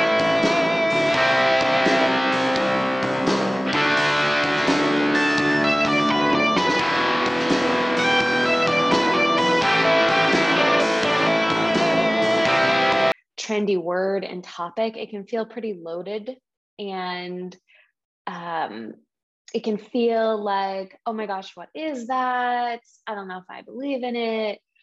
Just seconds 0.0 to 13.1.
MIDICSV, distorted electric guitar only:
0, 0, Header, 1, 2, 480
1, 0, Start_track
1, 0, Tempo, 706714
1, 782, Time_signature, 4, 2, 24, 8
1, 8910, End_track
2, 0, Start_track
2, 0, Title_t, "Distorted electric guitar"
2, 0, Program_c, 0, 30
2, 0, Note_on_c, 0, 45, 71
2, 0, Note_on_c, 0, 52, 80
2, 0, Note_on_c, 0, 57, 82
2, 771, Note_off_c, 0, 45, 0
2, 774, Note_on_c, 0, 48, 80
2, 776, Note_off_c, 0, 52, 0
2, 781, Note_off_c, 0, 57, 0
2, 789, Note_on_c, 0, 55, 76
2, 796, Note_on_c, 0, 60, 89
2, 2514, Note_off_c, 0, 48, 0
2, 2522, Note_off_c, 0, 55, 0
2, 2525, Note_off_c, 0, 60, 0
2, 2539, Note_on_c, 0, 50, 76
2, 2551, Note_on_c, 0, 57, 89
2, 2559, Note_on_c, 0, 62, 98
2, 4437, Note_off_c, 0, 50, 0
2, 4444, Note_off_c, 0, 57, 0
2, 4448, Note_off_c, 0, 62, 0
2, 4610, Note_on_c, 0, 40, 75
2, 4622, Note_on_c, 0, 47, 85
2, 4633, Note_on_c, 0, 52, 78
2, 6524, Note_off_c, 0, 40, 0
2, 6530, Note_off_c, 0, 47, 0
2, 6534, Note_on_c, 0, 45, 87
2, 6545, Note_off_c, 0, 52, 0
2, 6547, Note_on_c, 0, 52, 85
2, 6555, Note_on_c, 0, 57, 85
2, 8448, Note_off_c, 0, 45, 0
2, 8455, Note_off_c, 0, 52, 0
2, 8455, Note_on_c, 0, 48, 78
2, 8458, Note_off_c, 0, 57, 0
2, 8471, Note_on_c, 0, 55, 84
2, 8478, Note_on_c, 0, 60, 101
2, 8910, Note_off_c, 0, 48, 0
2, 8910, Note_off_c, 0, 55, 0
2, 8910, Note_off_c, 0, 60, 0
2, 8910, End_track
0, 0, End_of_file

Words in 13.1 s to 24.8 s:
trendy word and topic, it can feel pretty loaded and um, it can feel like, oh my gosh, what is that? I don't know if I believe in it.